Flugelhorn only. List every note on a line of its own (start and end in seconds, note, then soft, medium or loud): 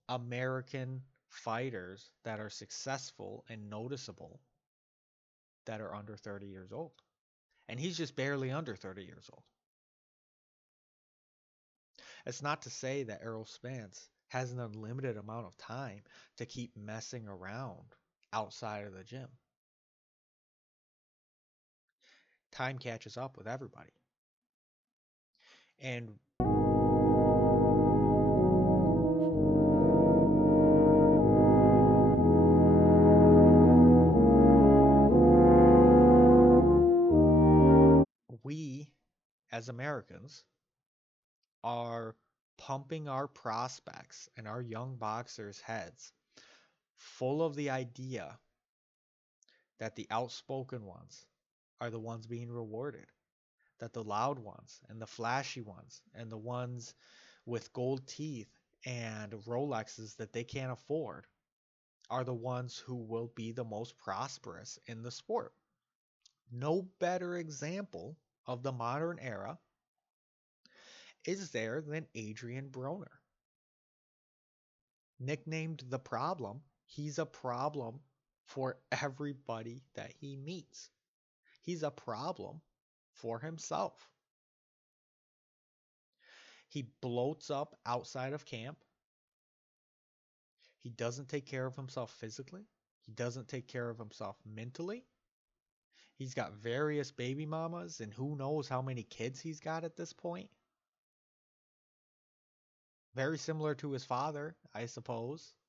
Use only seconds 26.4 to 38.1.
26.45 29.07 G#4 soft
29.33 30.23 A#4 soft
30.26 31.18 A#4 soft
31.19 32.14 G#4 soft
32.15 34.07 G#4 soft
34.12 35.08 G#4 medium
35.10 36.79 G#4 medium
37.09 38.05 A#4 medium